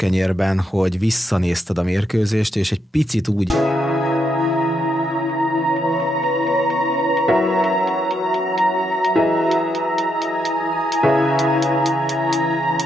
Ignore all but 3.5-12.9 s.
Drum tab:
HH |-----x-x-x-x---x|---x-x-x-x-x---x|---x-x-x-x-x---x|---x-x-x-x-x---x|

HH |---x-x-x-x-x---x|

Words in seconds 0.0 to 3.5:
kenyérben, hogy visszanézted a mérkőzést, és egy picit úgy